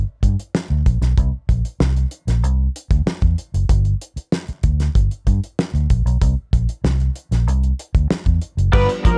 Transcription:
0.23 fingered electric bass G2, kick, closed hi-hat
0.39 closed hi-hat
0.55 snare
0.70 fingered electric bass D2
0.86 fingered electric bass A#1, kick, closed hi-hat
1.01 fingered electric bass B1, snare, closed hi-hat
1.18 fingered electric bass C2, kick, closed hi-hat
1.49 fingered electric bass A#1, kick, closed hi-hat
1.65 closed hi-hat
1.80 fingered electric bass C2, snare
1.96 closed hi-hat
2.11 closed hi-hat
2.27 fingered electric bass A#1, snare, closed hi-hat
2.43 fingered electric bass C2, closed hi-hat
2.76 closed hi-hat
2.91 fingered electric bass D2, kick, closed hi-hat
3.06 muted fingered electric bass stroke, snare
3.22 fingered electric bass E2, kick, closed hi-hat
3.38 closed hi-hat
3.54 fingered electric bass F#1, closed hi-hat
3.69 fingered electric bass G1, kick, closed hi-hat
3.85 closed hi-hat
4.01 closed hi-hat
4.16 muted fingered electric bass stroke, closed hi-hat
4.32 snare
4.48 muted fingered electric bass stroke, closed hi-hat
4.63 fingered electric bass D2, kick, closed hi-hat
4.80 snare, closed hi-hat
4.95 fingered electric bass G1, kick, closed hi-hat
5.11 closed hi-hat
5.27 fingered electric bass G2, kick, closed hi-hat
5.44 closed hi-hat
5.59 snare
5.74 fingered electric bass D2, closed hi-hat
5.90 fingered electric bass A#1, kick, closed hi-hat
6.06 fingered electric bass B1, closed hi-hat
6.21 fingered electric bass C2, kick, closed hi-hat
6.53 fingered electric bass A#1, kick, closed hi-hat
6.69 closed hi-hat
6.84 fingered electric bass C2, snare
7.00 closed hi-hat
7.16 closed hi-hat
7.31 fingered electric bass A#1, snare, closed hi-hat
7.47 fingered electric bass C2, closed hi-hat
7.63 closed hi-hat
7.79 closed hi-hat
7.95 fingered electric bass D2, kick, closed hi-hat
8.11 muted fingered electric bass stroke, snare
8.26 fingered electric bass E2, kick, closed hi-hat
8.42 closed hi-hat
8.57 fingered electric bass F#1, closed hi-hat
8.72 fingered electric bass G1, tonewheel organ F3 G3 B3 D4, clean electric guitar G3 B3 F4 A#4 D5, analog synth lead B4, kick, crash
8.88 muted clean electric guitar stroke, closed hi-hat
9.03 clean electric guitar F3, analog synth lead A#4, muted clean electric guitar stroke, muted fingered electric bass stroke, kick, closed hi-hat

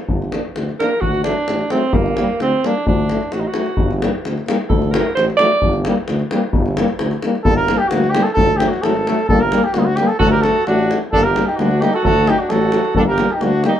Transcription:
0.08 tuba G1, davul low
0.22 davul high
0.32 euphonium A#3, trombone D4, davul high
0.56 tuba D2, davul high
0.69 davul high
0.80 euphonium A#3, trombone D4, alto saxophone A#4, davul high
1.01 tuba D2, alto saxophone F#4, davul low
1.14 davul high
1.24 euphonium F#3, trombone A3, alto saxophone D4, davul high
1.48 tuba A1, davul high
1.59 davul high
1.70 euphonium F#3, trombone A3, alto saxophone C4, davul high
1.93 tuba G1, alto saxophone A#3, davul low
2.06 davul high
2.17 euphonium G3, trombone A#3, davul high
2.40 tuba D2, alto saxophone C4, davul high
2.64 euphonium G3, trombone A#3, alto saxophone D4, davul high
2.86 tuba D2, alto saxophone D4, davul low
3.00 davul high
3.09 euphonium F#3, trombone A3, davul high
3.21 davul high
3.32 tuba A1, alto saxophone F#4, davul high
3.40 alto saxophone D#4
3.48 alto saxophone F#4
3.54 euphonium F#3, trombone A3, davul high
3.66 davul high
3.77 tuba G1, davul low
3.91 davul high
4.01 euphonium G3, trombone A#3, davul high
4.25 tuba D2, davul high
4.38 davul high
4.47 euphonium G3, trombone A#3, davul high
4.69 tuba D2, alto saxophone A4, davul low
4.82 davul high
4.92 euphonium F#3, alto saxophone A#4, davul high
4.96 trombone A3
5.15 tuba A1, alto saxophone C5, davul high
5.30 davul high
5.37 euphonium F#3, alto saxophone D5, davul high
5.41 trombone A3
5.62 tuba G1, davul low
5.73 davul high
5.85 euphonium G3, trombone A#3, davul high
6.08 tuba D2, davul high
6.19 davul high
6.31 euphonium G3, trombone A#3, davul high
6.53 tuba G1, davul low
6.66 davul high
6.77 euphonium G3, trombone A#3, davul high
6.88 davul high
6.99 tuba D2, davul high
7.11 davul high
7.22 euphonium G3, trombone A#3, davul high
7.35 davul high
7.44 tuba G1, euphonium G3, trombone A#3, cornet A4, davul low
7.57 cornet A#4
7.68 euphonium G3, trombone A#3, davul high
7.78 cornet G4, davul high
7.88 tuba D2, cornet F#4, davul high
7.93 euphonium G3, trombone A#3
8.04 davul high
8.10 cornet G4
8.15 euphonium G3, trombone A#3, davul high
8.23 cornet A4, davul high
8.33 cornet A4, davul low
8.38 tuba D2, euphonium F#3, trombone A3
8.57 cornet G4, davul high
8.61 euphonium F#3, trombone A3
8.68 cornet F#4
8.74 davul high
8.83 tuba G#1, euphonium F#3, trombone A3, cornet A4, davul high
8.94 davul high
9.07 euphonium F#3, trombone A3, davul high
9.19 davul high
9.28 tuba G1, euphonium G3, trombone A#3, cornet A4, davul low
9.41 cornet A#4
9.52 euphonium G3, trombone A#3, davul high
9.64 cornet G4, davul high
9.74 tuba D2, euphonium G3, trombone A#3, cornet F#4, davul high
9.79 cornet D#4
9.85 cornet F#4
9.96 euphonium G3, cornet G4, davul high
10.00 trombone A#3
10.08 cornet A4, davul high
10.19 tuba D2, alto saxophone F#4, cornet A4, davul low
10.24 euphonium F#3, trombone A3
10.31 alto saxophone G4, cornet A#4, davul high
10.42 alto saxophone F#4, cornet A4, davul high
10.46 euphonium F#3, trombone A3
10.56 davul high
10.66 tuba A1, euphonium F#3, trombone A3, alto saxophone D4, cornet F#4, davul high
10.79 davul high
10.91 euphonium F#3, trombone A3, davul high
11.03 davul high
11.12 tuba G1, euphonium G3, trombone A#3, alto saxophone D4, cornet A4, davul low
11.23 alto saxophone G4, cornet A#4
11.36 euphonium G3, trombone A#3, davul high
11.47 alto saxophone D#4, cornet G4, davul high
11.57 tuba D2, euphonium G3, trombone A#3, cornet F#4, davul high
11.61 alto saxophone D4
11.71 davul high
11.80 euphonium G3, trombone A#3, alto saxophone D#4, cornet G4, davul high
11.93 alto saxophone F#4, cornet A4, davul high
12.04 tuba D2, euphonium F#3, trombone A3, alto saxophone F#4, cornet A4, davul low
12.26 euphonium F#3, trombone A3, alto saxophone D#4, cornet G4, davul high
12.39 alto saxophone D4, cornet F#4, davul high
12.49 tuba A1, euphonium F#3, trombone A3, alto saxophone F#4, cornet A4, davul high
12.62 davul high
12.72 euphonium F#3, trombone A3, davul high
12.85 davul high
12.94 tuba G1, euphonium G3, trombone A#3, cornet A4, davul low
12.99 alto saxophone D4
13.08 alto saxophone G4, cornet A#4
13.17 euphonium G3, trombone A#3, davul high
13.30 cornet G4, davul high
13.34 alto saxophone D#4
13.40 tuba D2, euphonium G3, trombone A#3, cornet F#4, davul high
13.46 alto saxophone D4
13.53 davul high
13.63 euphonium G3, trombone A#3, cornet G4, davul high
13.68 alto saxophone D#4
13.76 davul high

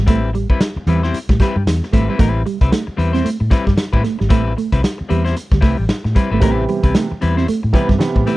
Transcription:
0.06 fingered electric bass A1, clean electric guitar G3 A3 C4 E4 B4, kick, closed hi-hat
0.24 muted clean electric guitar stroke
0.33 clean electric guitar G3, muted clean electric guitar stroke, closed hi-hat
0.50 clean electric guitar G3 C4 E4 B4, kick
0.60 muted clean electric guitar stroke, snare, closed hi-hat
0.76 muted fingered electric bass stroke, muted clean electric guitar stroke
0.87 fingered electric bass E2, clean electric guitar E3 G3 C4 E4 B4, closed hi-hat
1.03 clean electric guitar G3 C4 E4 C5, snare
1.14 muted fingered electric bass stroke, muted clean electric guitar stroke, closed hi-hat
1.29 fingered electric bass A2, clean electric guitar G3, muted clean electric guitar stroke, kick, snare
1.40 clean electric guitar G3 C4 E4 B4, kick, snare, closed hi-hat
1.56 fingered electric bass G2, muted clean electric guitar stroke
1.66 fingered electric bass E2, muted clean electric guitar stroke, snare, closed hi-hat
1.83 muted clean electric guitar stroke, snare
1.93 fingered electric bass G#1, clean electric guitar G3 A3 C4 E4 B4, kick, closed hi-hat
2.09 clean electric guitar G3 C4 E4 B4
2.18 fingered electric bass A1, clean electric guitar G3 A3 C4 E4 B4, kick, closed hi-hat
2.35 muted clean electric guitar stroke
2.46 clean electric guitar G3, muted clean electric guitar stroke, closed hi-hat
2.61 fingered electric bass C2, clean electric guitar G3 C4 E4 B4, kick, closed hi-hat
2.72 clean electric guitar A3, muted clean electric guitar stroke, snare, closed hi-hat
2.87 muted clean electric guitar stroke, muted fingered electric bass stroke
2.97 fingered electric bass E2, clean electric guitar G3 C4 E4 B4, muted clean electric guitar stroke, closed hi-hat
3.13 clean electric guitar G3 C4 E4 C5, snare, closed hi-hat
3.24 clean electric guitar A3, muted fingered electric bass stroke, closed hi-hat
3.40 fingered electric bass A2, muted clean electric guitar stroke
3.50 clean electric guitar G3 C4 E4 B4, muted clean electric guitar stroke, kick, snare, closed hi-hat
3.66 fingered electric bass G2, clean electric guitar G3, muted clean electric guitar stroke, kick, snare
3.77 muted clean electric guitar stroke, snare, closed hi-hat
3.93 fingered electric bass A2, clean electric guitar G3 C4 E4 B4, kick
4.04 clean electric guitar A3, muted clean electric guitar stroke, snare, closed hi-hat
4.19 fingered electric bass G#1, clean electric guitar G3, muted clean electric guitar stroke, snare
4.29 fingered electric bass A1, clean electric guitar G3 A3 C4 E4 B4, kick, closed hi-hat
4.47 muted clean electric guitar stroke
4.57 clean electric guitar A3, muted clean electric guitar stroke, closed hi-hat
4.72 fingered electric bass C2, clean electric guitar G3 C4 E4 B4, kick, closed hi-hat
4.82 muted clean electric guitar stroke, snare, closed hi-hat
4.98 muted clean electric guitar stroke, muted fingered electric bass stroke
5.09 fingered electric bass E2, clean electric guitar G3 C4 E4 B4, closed hi-hat
5.25 clean electric guitar G3 C4 E4 C5, snare, closed hi-hat
5.36 muted clean electric guitar stroke, closed hi-hat
5.52 fingered electric bass D2, clean electric guitar G3, muted clean electric guitar stroke, kick, snare
5.61 fingered electric bass C2, clean electric guitar G3 A3 C4 E4 B4, kick, snare, open hi-hat
5.78 fingered electric bass A1, muted clean electric guitar stroke
5.89 muted clean electric guitar stroke, snare, closed hi-hat
6.04 fingered electric bass A2, muted clean electric guitar stroke, snare
6.15 clean electric guitar G3 C4 E4 B4, kick, closed hi-hat
6.31 fingered electric bass G#1, clean electric guitar G3 A3 C4 E4 B4
6.40 fingered electric bass A1, upright piano C3 E3 G3 B3, clean electric guitar G3 A3 C4 E4 B4, kick, closed hi-hat
6.60 muted clean electric guitar stroke
6.68 clean electric guitar G3, muted clean electric guitar stroke, closed hi-hat
6.83 fingered electric bass C2, clean electric guitar G3 C4 E4 B4, kick, closed hi-hat
6.95 clean electric guitar A3, muted clean electric guitar stroke, snare, closed hi-hat
7.11 muted fingered electric bass stroke, muted clean electric guitar stroke
7.21 fingered electric bass E2, clean electric guitar G3 C4 E4 B4, muted clean electric guitar stroke, closed hi-hat
7.37 clean electric guitar G3 C4 E4 C5, snare
7.48 clean electric guitar A3, muted clean electric guitar stroke, muted fingered electric bass stroke, closed hi-hat
7.63 fingered electric bass A2, muted clean electric guitar stroke
7.73 upright piano C3 E3 G3 B3, clean electric guitar G3 C4 E4 B4, muted clean electric guitar stroke, kick, snare, closed hi-hat
7.89 fingered electric bass G2, clean electric guitar G3, muted clean electric guitar stroke, kick, snare
7.98 upright piano C3 E3 G3 B3, muted clean electric guitar stroke, snare, closed hi-hat
8.16 fingered electric bass A2, muted clean electric guitar stroke, kick
8.26 clean electric guitar G3 A3 C4 E4 B4, snare, closed hi-hat

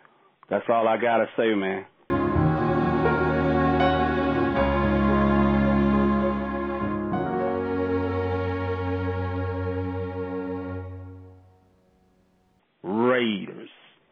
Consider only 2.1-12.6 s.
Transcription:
Already playing: grand piano C#2 G#2 G#3 F4 G#4 C#5, cello section C#2, viola section C#4 F4
2.12 grand piano G#2
2.35 cello section D#2, grand piano D#2, viola section C#4 F#4
2.58 grand piano A#2
2.82 grand piano F#3
3.04 grand piano F#4 A#4
3.30 grand piano C#5
3.54 grand piano F#4
3.80 grand piano C#5 F#5
4.04 grand piano F#4
4.32 grand piano A#2
4.56 grand piano C#2 C#5, cello section C#2, viola section F4
4.83 grand piano G#2
5.09 grand piano G#3
5.37 grand piano F4
5.65 grand piano C#5
5.93 grand piano G#4
6.21 grand piano C#5
6.51 grand piano F4
6.81 grand piano G#2
7.12 grand piano F#2 F#5, cello section F#2, viola section C#4 A#4
7.18 grand piano F#3
7.25 grand piano A#3
7.33 grand piano F#4
7.40 grand piano C#5
7.47 grand piano F#5

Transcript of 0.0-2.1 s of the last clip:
That's all I got to say, man.